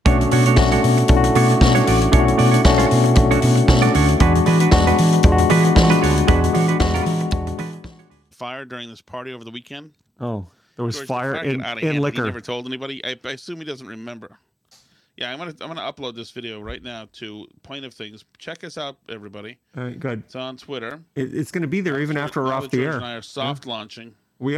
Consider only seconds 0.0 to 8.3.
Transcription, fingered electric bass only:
X:1
M:4/4
L:1/8
Q:"Swing 16ths" 1/4=116
K:Bdor
V:1 name="Fingered electric bass" clef=bass
B,,, B,, B,,, B,, B,,, B,, B,, A,,, | B,,, B,, B,,, B,, B,,, B,, B,, D,, | E,, E, E,, E, E,, E, E, D,, | E,, E, E,, E, E,, E, E, D,, |]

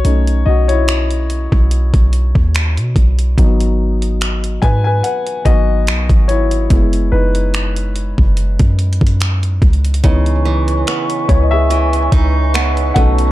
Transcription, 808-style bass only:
X:1
M:4/4
L:1/16
Q:"Swing 16ths" 1/4=72
K:C#m
V:1 name="808-style bass" clef=bass
B,,,2 B,,,4- B,,, B,,,2 B,,,2 D,,2 B,, B,,,2 | G,,,6 G,,2 z2 G,,,2 B,,, G,,,3 | F,,,2 F,,,4- F,,, F,,,2 F,,2 F,,3 C,,2 | C,,4 z2 C,,4 C,,4 B,,,2 |]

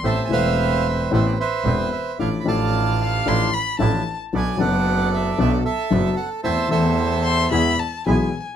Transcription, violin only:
X:1
M:4/4
L:1/16
Q:1/4=112
K:Am
V:1 name="Violin"
z16 | z6 f2 c'2 b2 a3 z | z16 | z6 c'2 b2 a2 ^g3 z |]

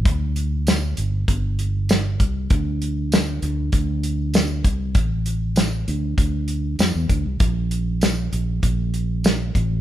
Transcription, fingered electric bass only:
X:1
M:4/4
L:1/16
Q:1/4=98
K:Dm
V:1 name="Fingered electric bass" clef=bass
D,,6 G,,,2 G,,,6 C,,2 | D,,6 D,,2 D,,6 C,,2 | A,,,6 D,,2 D,,4 F,, E,, D,, C,, | B,,,6 B,,,2 B,,,6 A,,,2 |]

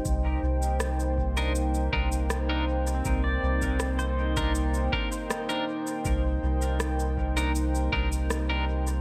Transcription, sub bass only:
X:1
M:4/4
L:1/8
Q:1/4=80
K:Cm
V:1 name="Sub bass" clef=bass
C,, C,,4 C,,3 | C,, C,,4 z3 | C,, C,,4 C,,3 |]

